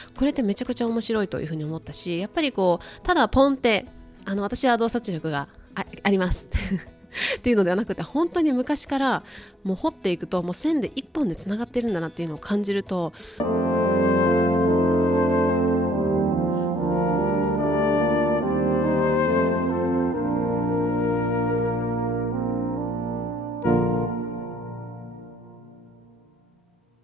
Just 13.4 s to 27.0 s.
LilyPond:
<<
  \new Staff \with { instrumentName = "Trumpet" } { \time 4/4 \key bes \major \tempo 4 = 70 c''4. c''2 r8 | bes'4 d''4 c''4. a'8 | bes'2. r4 | bes'8 r2. r8 | }
  \new Staff \with { instrumentName = "French horn" } { \time 4/4 \key bes \major a'2. g'8 f'8 | f'8 r8 g'8 f'8 g'4 a'8 f'8 | d'2.~ d'8 r8 | bes8 r2. r8 | }
  \new Staff \with { instrumentName = "Flugelhorn" } { \time 4/4 \key bes \major c'4 f'8 ees'8 d'8 c'8 c'4 | d'2 c'8 ees'8 c'8 r8 | d'4 bes4. c'8 d'4 | f'8 r2. r8 | }
  \new Staff \with { instrumentName = "Euphonium" } { \time 4/4 \key bes \major a8 g8 a4 a4 g8 f8 | f8 g8 a8 bes8 g8 r8 a8 c'8 | bes2.~ bes8 r8 | d8 r2. r8 | }
  \new Staff \with { instrumentName = "Tuba" } { \clef bass \time 4/4 \key bes \major f,2. ees,8 r8 | d,2 ees,4 f,4 | bes,,2.~ bes,,8 r8 | bes,,8 r2. r8 | }
>>